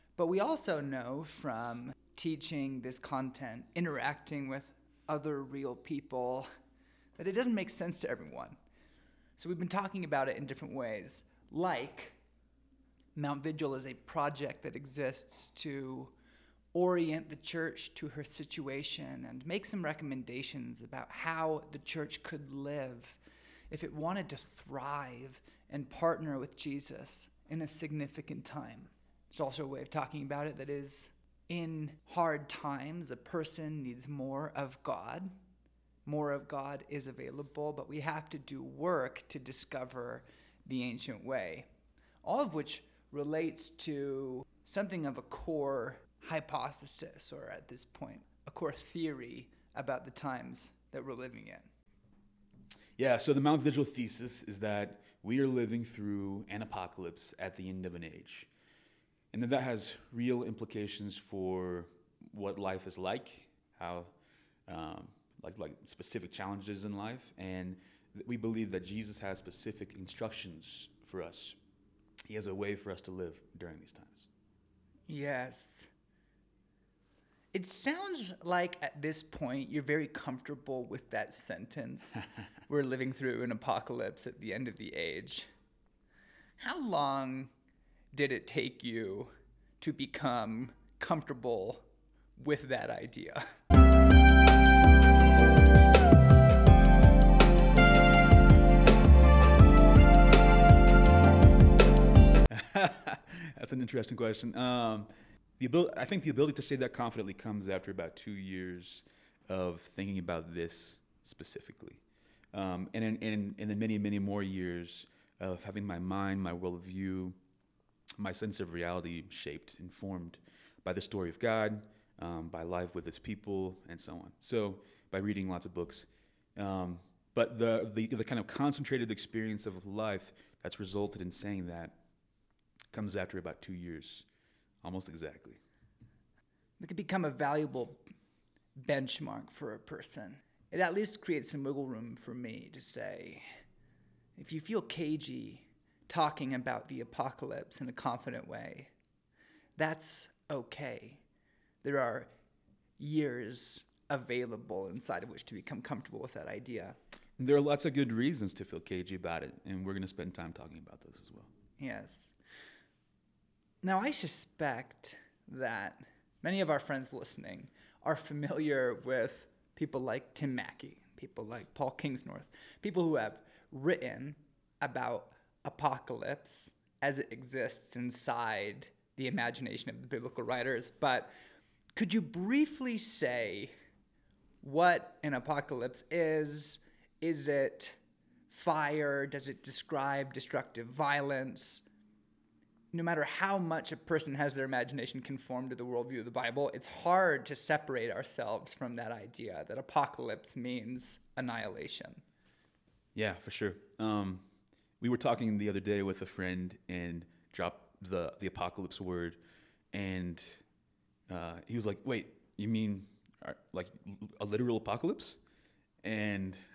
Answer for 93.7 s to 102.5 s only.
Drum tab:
HH |x-x-x-x-x-x-x-x-x-x-xxxxx-x-o---|x-x-x-x-x-x-x-x-x-x-x---x-x-----|x-x-x-x-x-x-x-x-x-x-x---x-x-o---|
SD |--------o---------------o-------|--------o---------------o-------|--------o---------------o-------|
BD |o---o-------o-------o-o---o-o---|o---o-------------o-o-----o-----|o---o-------o-------o-o-----o---|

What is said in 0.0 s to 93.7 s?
But we also know from teaching this content, interacting with other real people, that it doesn't make sense to everyone. So we've been talking about it in different ways, like Mount Vigil is a project that exists to orient the church to her situation and make some recommendations about how the church could live if it wanted to thrive and partner with Jesus in a significant time. It's also a way of talking about it that is in hard times, a person needs more of God. More of God is available, but we have to do work to discover the ancient way. All of which relates to something of a core hypothesis, or at this point, a core theory about the times that we're living in. Yeah, so the Mount Vigil thesis is that we are living through an apocalypse at the end of an age. And that that has real implications for what life is like, how, um, like, like specific challenges in life. And we believe that Jesus has specific instructions for us. He has a way for us to live during these times. Yes. It sounds like at this point you're very comfortable with that sentence. We're living through an apocalypse at the end of the age. How long did it take you to become comfortable with that idea?